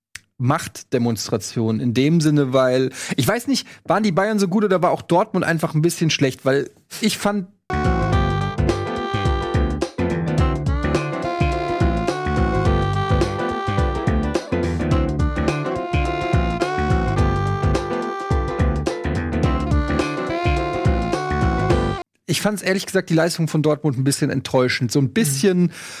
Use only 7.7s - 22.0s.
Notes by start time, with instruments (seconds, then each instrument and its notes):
Already playing: tenor saxophone F#4
7.73 slap bass D2, closed hi-hat
7.84 slap bass A1, clav E3 F#3 C4, kick, snare, closed hi-hat
7.99 slap bass G#1, clav F#3 C4, hollow-body jazz guitar E4 F#4 C5, closed hi-hat
8.10 slap bass G1, clav F3 A3 B3, hollow-body jazz guitar F4 A4 B4, tenor saxophone G4, kick, closed hi-hat
8.30 closed hi-hat
8.41 clav G2 D3, tenor saxophone G4, closed hi-hat
8.58 slap bass G1, clav F3 A3 B3, kick, closed hi-hat
8.67 slap bass G2, clav G2 D3, hollow-body jazz guitar F4 A4 B4, tenor saxophone G4, snare, closed hi-hat, tambourine
8.85 clav F3 A3 B3, hollow-body jazz guitar F4 A4 B4, closed hi-hat
8.96 clav A3 B3, muted slap bass stroke, closed hi-hat
9.14 slap bass G2, snare, closed hi-hat
9.24 clav G2 D3, hollow-body jazz guitar F4 A4 B4, kick, closed hi-hat
9.41 hollow-body jazz guitar F4 A4 B4, muted slap bass stroke, closed hi-hat
9.54 slap bass D2, clav F3 A3 B3, kick, closed hi-hat
9.70 clav A3 B3, closed hi-hat
9.81 snare, closed hi-hat, tambourine
9.98 slap bass F2, clav F3 A3 B3, hollow-body jazz guitar F4 A4 B4, closed hi-hat
10.10 slap bass E2, clav G2 D3, snare, closed hi-hat
10.26 slap bass D#2, clav F3 A3 B3, hollow-body jazz guitar F4 A4 D5, closed hi-hat
10.38 slap bass D2, clav E3 F#3 C4, tenor saxophone C4, hollow-body jazz guitar E4 F#4 C5, kick, closed hi-hat
10.56 closed hi-hat
10.66 clav D3, tenor saxophone D4, kick, closed hi-hat
10.83 slap bass D2, clav E3 F#3 C4, closed hi-hat
10.95 slap bass D3, clav D3, hollow-body jazz guitar E4 F#4 C5, snare, closed hi-hat, tambourine
11.12 clav E3 F#3 C4, hollow-body jazz guitar E4 F#4 C5, closed hi-hat
11.22 clav F#3 C4, tenor saxophone F4, muted slap bass stroke, closed hi-hat
11.40 slap bass D3, kick, snare, closed hi-hat
11.51 clav D3, hollow-body jazz guitar E4 F#4 C5, closed hi-hat
11.68 hollow-body jazz guitar E4 F#4 C5, muted slap bass stroke, closed hi-hat
11.80 slap bass A1, clav E3 F#3 C4, kick, closed hi-hat
11.97 clav F#3 C4, closed hi-hat
12.07 clav D3, tenor saxophone F#4, snare, closed hi-hat, tambourine
12.25 slap bass D2, closed hi-hat
12.36 slap bass A1, clav E3 F#3 C4, kick, snare, closed hi-hat
12.53 slap bass G#1, clav F#3 C4, hollow-body jazz guitar E4 F#4 C5, closed hi-hat
12.65 slap bass G1, clav F3 A3 B3, hollow-body jazz guitar F4 A4 B4, tenor saxophone G4, kick, closed hi-hat
12.82 closed hi-hat
12.93 clav G2 D3, tenor saxophone G4, closed hi-hat
13.09 slap bass G1, horn section F3 B3 D4 B4, clav F3 A3 B3, kick, closed hi-hat
13.21 slap bass G2, clav G2 D3, hollow-body jazz guitar F4 A4 B4, tenor saxophone G4, snare, closed hi-hat, tambourine
13.38 horn section F3 B3 D4 B4, clav F3 A3 B3, hollow-body jazz guitar F4 A4 B4, closed hi-hat
13.49 clav A3 B3, muted slap bass stroke, closed hi-hat
13.67 slap bass G2, snare, closed hi-hat
13.77 clav G2 D3, horn section F3 B3 D4 B4, hollow-body jazz guitar F4 A4 B4, kick, closed hi-hat
13.95 hollow-body jazz guitar F4 A4 B4, muted slap bass stroke, closed hi-hat
14.07 slap bass D2, clav F3 A3 B3, kick, closed hi-hat
14.23 horn section F3 B3 D4 B4, clav A3 B3, closed hi-hat
14.34 snare, closed hi-hat, tambourine
14.51 slap bass F2, clav F3 A3 B3, hollow-body jazz guitar F4 A4 B4, closed hi-hat
14.63 slap bass E2, clav G2 D3, snare, open hi-hat
14.79 slap bass D#2, clav F3 A3 B3, hollow-body jazz guitar F4 A4 D5, closed hi-hat
14.91 slap bass D2, clav E3 F#3 C4, tenor saxophone C4, hollow-body jazz guitar E4 F#4 C5, kick, closed hi-hat
15.09 closed hi-hat
15.19 clav D3, tenor saxophone D4, kick, closed hi-hat
15.36 slap bass D2, clav E3 F#3 C4, closed hi-hat
15.48 clav D3, slap bass D3, hollow-body jazz guitar E4 F#4 C5, snare, closed hi-hat, tambourine
15.65 clav E3 F#3 C4, hollow-body jazz guitar E4 F#4 C5, closed hi-hat
15.71 tenor saxophone F#4
15.75 clav F#3 C4, tenor saxophone F4, muted slap bass stroke, closed hi-hat
15.93 slap bass D3, kick, snare, closed hi-hat
16.04 clav D3, hollow-body jazz guitar E4 F#4 C5, closed hi-hat
16.21 hollow-body jazz guitar E4 F#4 C5, muted slap bass stroke, closed hi-hat
16.32 slap bass A1, clav E3 F#3 C4, kick, closed hi-hat
16.49 clav F#3 C4, closed hi-hat
16.60 clav D3, tenor saxophone F#4, snare, closed hi-hat, tambourine
16.78 slap bass D2, closed hi-hat
16.89 slap bass A1, clav E3 F#3 C4, kick, snare, closed hi-hat
17.05 slap bass G#1, clav F#3 C4, hollow-body jazz guitar E4 F#4 C5, closed hi-hat
17.16 slap bass G1, clav F3 A3 B3, hollow-body jazz guitar F4 A4 B4, tenor saxophone G4, kick, closed hi-hat
17.36 closed hi-hat
17.45 clav G2 D3, closed hi-hat
17.62 slap bass G1, clav F3 A3 B3, kick, closed hi-hat
17.73 clav G2 D3, hollow-body jazz guitar F4 A4 B4, tenor saxophone G4, snare, closed hi-hat, tambourine
17.90 clav F3 A3 B3, hollow-body jazz guitar F4 A4 B4, closed hi-hat
18.02 clav A3 B3, closed hi-hat
18.20 snare, closed hi-hat
18.30 clav G2 D3, hollow-body jazz guitar F4 A4 B4, kick, closed hi-hat
18.48 hollow-body jazz guitar F4 A4 B4, muted slap bass stroke, closed hi-hat
18.58 slap bass D2, clav F3 A3 B3, kick, closed hi-hat
18.76 closed hi-hat
18.86 hollow-body jazz guitar F4 A4, snare, closed hi-hat, tambourine
18.90 hollow-body jazz guitar B4
19.04 slap bass D2, clav F3 A3 B3, closed hi-hat
19.15 slap bass E2, clav G2 D3, snare, closed hi-hat
19.32 slap bass D#2, clav F3 A3 B3, closed hi-hat
19.43 slap bass D2, clav E3 F#3 C4, tenor saxophone C4, hollow-body jazz guitar E4 F#4 C5, kick, closed hi-hat
19.60 closed hi-hat
19.66 tenor saxophone F4
19.71 clav D3, tenor saxophone D4, kick, closed hi-hat
19.88 slap bass D2, clav E3 F#3 C4, closed hi-hat
19.99 slap bass D3, clav D3, hollow-body jazz guitar E4 F#4 C5, snare, closed hi-hat, tambourine
20.17 clav E3 F#3 C4, hollow-body jazz guitar E4 F#4 C5, closed hi-hat
20.27 clav F#3 C4, tenor saxophone F4, muted slap bass stroke, closed hi-hat
20.44 slap bass D3, kick, snare, closed hi-hat
20.56 clav D3, hollow-body jazz guitar E4 F#4 C5, closed hi-hat
20.73 hollow-body jazz guitar E4 F#4 C5, muted slap bass stroke, closed hi-hat
20.84 slap bass A1, clav E3 F#3 C4, tenor saxophone F4, kick, closed hi-hat
21.02 clav F#3 C4, closed hi-hat
21.12 clav D3, tenor saxophone F#4, snare, closed hi-hat, tambourine
21.30 slap bass D2, closed hi-hat
21.41 slap bass A1, clav E3 F#3 C4, kick, snare, closed hi-hat
21.58 slap bass G#1, clav F#3 C4, hollow-body jazz guitar E4 F#4 C5, closed hi-hat
21.69 slap bass G1, clav F3 A3 B3, horn section F3 B3 D4 B4, hollow-body jazz guitar F4 A4 B4, tenor saxophone G4, kick, snare, crash
21.98 tenor saxophone F4